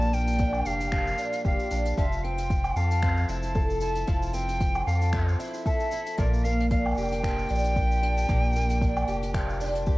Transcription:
Already playing: sub bass A#1, twelve-string acoustic guitar A#2 F3 A#3 D4 G4, flute A5
0.02 cabasa
0.13 twelve-string acoustic guitar A#3, flute G5, closed hi-hat, cabasa
0.20 closed hi-hat
0.27 closed hi-hat, cabasa
0.33 closed hi-hat
0.38 twelve-string acoustic guitar D4, kick, closed hi-hat, cabasa
0.53 cabasa, low woodblock
0.65 sub bass F1, twelve-string acoustic guitar G4, flute F5, closed hi-hat, cabasa
0.80 closed hi-hat, cabasa
0.91 twelve-string acoustic guitar F3, finger snap, kick, closed hi-hat, cabasa
1.07 cabasa
1.18 twelve-string acoustic guitar D4, closed hi-hat, cabasa
1.33 closed hi-hat, cabasa
1.45 sub bass F1, twelve-string acoustic guitar G4, flute F5, kick, cabasa
1.59 cabasa
1.70 sub bass A#1, twelve-string acoustic guitar D4, closed hi-hat, cabasa
1.85 closed hi-hat, cabasa
1.97 sub bass F1, twelve-string acoustic guitar F3, flute E5, kick, closed hi-hat, cabasa
2.13 cabasa
2.23 twelve-string acoustic guitar C4, flute G5, closed hi-hat
2.38 closed hi-hat, cabasa
2.50 kick, closed hi-hat, cabasa
2.64 cabasa, low woodblock
2.76 sub bass F2, twelve-string acoustic guitar A4, flute F5, cabasa
2.91 closed hi-hat, cabasa
3.02 twelve-string acoustic guitar C4, finger snap, kick, closed hi-hat, cabasa
3.17 cabasa
3.29 sub bass F1, twelve-string acoustic guitar E4, flute A5, closed hi-hat, cabasa
3.43 closed hi-hat, cabasa
3.55 twelve-string acoustic guitar A4, kick, cabasa
3.70 cabasa
3.81 twelve-string acoustic guitar E4, flute A5, closed hi-hat, cabasa
3.95 closed hi-hat, cabasa
4.07 sub bass F1, twelve-string acoustic guitar F3, kick, closed hi-hat, cabasa
4.22 cabasa
4.27 flute A5
4.33 twelve-string acoustic guitar C4, flute G5, closed hi-hat, cabasa
4.49 closed hi-hat, cabasa
4.60 kick, closed hi-hat, cabasa
4.75 cabasa, low woodblock
4.86 sub bass F2, twelve-string acoustic guitar A4, flute F5, cabasa
5.01 closed hi-hat, cabasa
5.13 twelve-string acoustic guitar C4, finger snap, kick, closed hi-hat, cabasa
5.28 cabasa
5.39 twelve-string acoustic guitar E4, closed hi-hat, cabasa
5.43 closed hi-hat
5.47 closed hi-hat
5.50 closed hi-hat, cabasa
5.54 closed hi-hat
5.57 closed hi-hat
5.65 twelve-string acoustic guitar A4, flute E5, kick, cabasa
5.80 cabasa
5.91 twelve-string acoustic guitar E4, closed hi-hat, cabasa
6.06 closed hi-hat, cabasa
6.17 sub bass A#1, twelve-string acoustic guitar A#2, flute D5, kick, closed hi-hat, cabasa
6.33 cabasa
6.44 twelve-string acoustic guitar A#3, flute F5, closed hi-hat, cabasa
6.60 closed hi-hat
6.70 twelve-string acoustic guitar D4, flute F5, kick, closed hi-hat, cabasa
6.86 cabasa, low woodblock
6.88 cabasa
6.91 cabasa
6.94 flute G5, cabasa
6.97 sub bass F1, twelve-string acoustic guitar G4, cabasa
7.00 cabasa
7.04 cabasa
7.08 cabasa
7.12 closed hi-hat, cabasa
7.24 twelve-string acoustic guitar F3, finger snap, kick, closed hi-hat, cabasa
7.39 cabasa
7.49 sub bass A#1, twelve-string acoustic guitar D4, closed hi-hat, cabasa
7.55 cabasa
7.59 cabasa
7.64 closed hi-hat, cabasa
7.76 twelve-string acoustic guitar G4, kick, cabasa
7.92 cabasa
8.02 twelve-string acoustic guitar D4, closed hi-hat
8.17 closed hi-hat, cabasa
8.29 sub bass A#1, twelve-string acoustic guitar A#2, kick, closed hi-hat, cabasa
8.45 cabasa
8.52 twelve-string acoustic guitar A#3, cabasa
8.56 closed hi-hat, cabasa
8.61 cabasa
8.70 closed hi-hat, cabasa
8.81 twelve-string acoustic guitar D4, kick, closed hi-hat, cabasa
8.97 cabasa, low woodblock
9.07 sub bass F1, twelve-string acoustic guitar G4, closed hi-hat, cabasa
9.23 closed hi-hat, cabasa
9.34 twelve-string acoustic guitar F3, finger snap, kick, closed hi-hat, cabasa
9.50 cabasa
9.60 twelve-string acoustic guitar D4, closed hi-hat, cabasa
9.63 closed hi-hat
9.66 closed hi-hat
9.69 closed hi-hat
9.72 closed hi-hat
9.75 closed hi-hat, cabasa
9.86 sub bass D2, twelve-string acoustic guitar G4, kick, cabasa

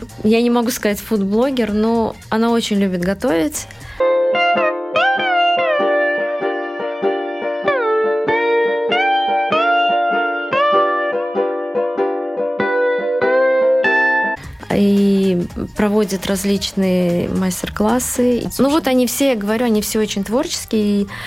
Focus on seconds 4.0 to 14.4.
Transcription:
Already playing: ukulele D#4 F4 A4 C5, pedal steel guitar C5
4.33 ukulele D#4 F4 C5, pedal steel guitar F5
4.55 ukulele D#4 F4 A4 C5, pedal steel guitar D#5
4.94 ukulele D#4 F4 C5, pedal steel guitar G5
5.17 ukulele D#4 F4 A4 C5, pedal steel guitar F5
5.57 ukulele D#4 F4 C5, pedal steel guitar D5
5.79 ukulele D4 F4 G4 A#4
6.18 ukulele D4 F4 A#4
6.41 ukulele D4 F4 G4 A#4
6.80 ukulele D4 F4 A#4
7.02 ukulele D4 F4 G4 A#4
7.42 ukulele D4 F4 A#4
7.64 ukulele D4 F4 G4, pedal steel guitar A4
8.04 ukulele D4 F4
8.27 ukulele D4 F4 A#4, pedal steel guitar A#4
8.66 ukulele D4 F4 A#4
8.89 ukulele D4 F4 A4 A#4, pedal steel guitar G5
9.28 ukulele D4 F4 A#4
9.50 ukulele D4 F4 A4 A#4, pedal steel guitar F5
9.89 ukulele D4 F4 A#4
10.11 ukulele D4 F4 A4 A#4
10.51 ukulele D4 F4 A#4, pedal steel guitar D5
10.73 ukulele D4 F4 G4 B4
11.12 ukulele D4 F4 B4
11.35 ukulele D4 F4 G4 B4
11.75 ukulele D4 F4 B4
11.97 ukulele D4 F4 G4 B4
12.37 ukulele D4 F4 B4
12.59 ukulele D4 F4 G4 B4, pedal steel guitar B4
12.98 ukulele D4 F4 B4
13.22 ukulele C4 E4 G4 A#4, pedal steel guitar B4
13.33 pedal steel guitar C5
13.62 ukulele C4 E4 A#4
13.84 ukulele C4 E4 G4 A#4, pedal steel guitar A5
14.23 ukulele C4 E4 A#4

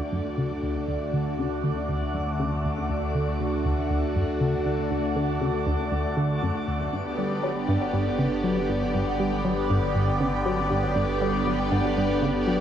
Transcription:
Already playing: analog synth bass D2, analog synth pad D3 A3 F#4 D5
0.12 synth arpeggio sound F#2
0.38 synth arpeggio sound C#3
0.63 synth arpeggio sound D2
0.88 synth arpeggio sound D2
1.13 synth arpeggio sound D3
1.38 synth arpeggio sound C#3
1.64 synth arpeggio sound D2
1.89 synth arpeggio sound D2
2.14 synth arpeggio sound F#2
2.39 synth arpeggio sound C#3
2.64 synth arpeggio sound D2
2.90 synth arpeggio sound D2
3.15 synth arpeggio sound D3
3.40 synth arpeggio sound C#3
3.65 synth arpeggio sound D2
3.90 synth arpeggio sound D2
4.16 synth arpeggio sound F#2
4.41 synth arpeggio sound C#3
4.66 synth arpeggio sound D2
4.91 synth arpeggio sound D2
5.16 synth arpeggio sound D3
5.42 synth arpeggio sound C#3
5.67 synth arpeggio sound D2
5.92 synth arpeggio sound D2
6.17 synth arpeggio sound D3
6.43 synth arpeggio sound F#2
6.68 synth arpeggio sound D2
6.93 analog synth bass G1, synth arpeggio sound G2, analog synth pad D3 B3 G4 D5
7.18 synth arpeggio sound G3
7.43 synth arpeggio sound F#3
7.68 synth arpeggio sound G2
7.93 synth arpeggio sound G2
8.19 synth arpeggio sound C#3
8.44 synth arpeggio sound F#3
8.69 synth arpeggio sound G2
8.94 synth arpeggio sound G2
9.20 synth arpeggio sound G3
9.45 synth arpeggio sound F#3
9.70 synth arpeggio sound G2
9.95 synth arpeggio sound G2
10.21 synth arpeggio sound C#3
10.46 synth arpeggio sound F#3
10.71 synth arpeggio sound G2
10.96 synth arpeggio sound G2
11.21 synth arpeggio sound G3
11.47 synth arpeggio sound F#3
11.72 synth arpeggio sound G2
11.97 synth arpeggio sound G2
12.22 synth arpeggio sound C#3
12.47 synth arpeggio sound F#3

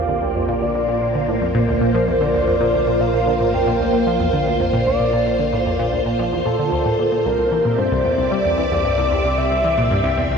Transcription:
Already playing: synth drone A#1, string machine A#3 C4 F4 G4 C5 D5 G5, analog synth lead F5
0.09 synth arpeggio sound D3
0.22 synth arpeggio sound D2
0.35 synth arpeggio sound F2
0.49 synth arpeggio sound A#2
0.62 synth arpeggio sound D2, analog synth lead D5
0.75 synth arpeggio sound A#2
0.88 synth arpeggio sound A#2
1.02 synth arpeggio sound A#2
1.15 synth arpeggio sound D3
1.28 synth arpeggio sound A2
1.42 synth arpeggio sound F2
1.55 synth arpeggio sound A#2
1.68 synth arpeggio sound D2
1.81 synth arpeggio sound A#2
1.95 synth arpeggio sound F3
2.08 synth arpeggio sound E2
2.21 synth arpeggio sound D3, analog synth lead D5
2.34 synth arpeggio sound D2
2.48 synth arpeggio sound F2
2.61 synth arpeggio sound A#2
2.74 synth arpeggio sound D2
2.87 synth arpeggio sound A#2
3.01 synth arpeggio sound A#2, analog synth lead F5
3.14 synth arpeggio sound A#2
3.27 synth arpeggio sound D3
3.40 synth arpeggio sound A2
3.54 synth arpeggio sound F2, analog synth lead G5
3.67 synth arpeggio sound A#2
3.80 synth arpeggio sound D2
3.93 synth arpeggio sound A#2
4.07 synth arpeggio sound F3, analog synth lead F5
4.20 synth arpeggio sound E2
4.33 synth arpeggio sound D3
4.47 synth arpeggio sound D2
4.60 synth arpeggio sound F2
4.73 synth arpeggio sound A#2
4.86 synth arpeggio sound D2, analog synth lead D5
5.00 synth arpeggio sound A#2
5.13 synth arpeggio sound A#2
5.26 synth arpeggio sound A#2
5.39 synth arpeggio sound D3
5.53 synth arpeggio sound A2
5.66 synth arpeggio sound F2
5.79 synth arpeggio sound A#2
5.93 synth arpeggio sound D2
6.06 synth arpeggio sound A#2
6.19 synth arpeggio sound F3
6.32 synth arpeggio sound E2
6.46 synth arpeggio sound A#2, analog synth lead A4
6.59 synth arpeggio sound D3
6.72 synth arpeggio sound D2
6.86 synth arpeggio sound A2
6.99 synth arpeggio sound A#2
7.12 synth arpeggio sound A#2
7.25 synth drone C2, synth arpeggio sound C2, string machine C4, analog synth lead A#4
7.39 synth arpeggio sound C2
7.49 synth arpeggio sound E3, string machine G4
7.58 string machine D5
7.64 synth arpeggio sound A#2, string machine E5
7.79 synth arpeggio sound G2, analog synth lead C5
7.92 synth arpeggio sound C2
8.05 synth arpeggio sound E2
8.18 synth arpeggio sound C2
8.32 synth arpeggio sound G3, analog synth lead D5
8.45 synth arpeggio sound E2
8.58 synth arpeggio sound E3
8.71 synth arpeggio sound E2
8.85 synth arpeggio sound G2
8.98 synth arpeggio sound C2
9.11 synth arpeggio sound E2
9.24 synth arpeggio sound C2
9.38 synth arpeggio sound C2, analog synth lead E5
9.51 synth arpeggio sound C2
9.64 synth arpeggio sound E3
9.77 synth arpeggio sound A#2
9.91 synth arpeggio sound G2
10.04 synth arpeggio sound C2
10.17 synth arpeggio sound E2
10.31 synth arpeggio sound C2

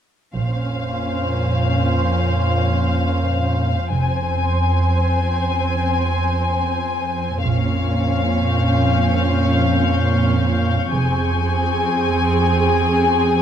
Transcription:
0.35 double bass section A#1, synth drone F2, cello section A#2, viola section C#4 C5, violin section F5
3.90 double bass section F1, cello section F2, synth drone F2, viola section C4 C5, violin section G#5
7.42 double bass section A#1, synth drone F2, cello section A#2, viola section C4 C#4, violin section F5 C#6
8.28 violin section G6
10.92 double bass section F1, synth drone F2, cello section F2, viola section C4 G#4, violin section G#5

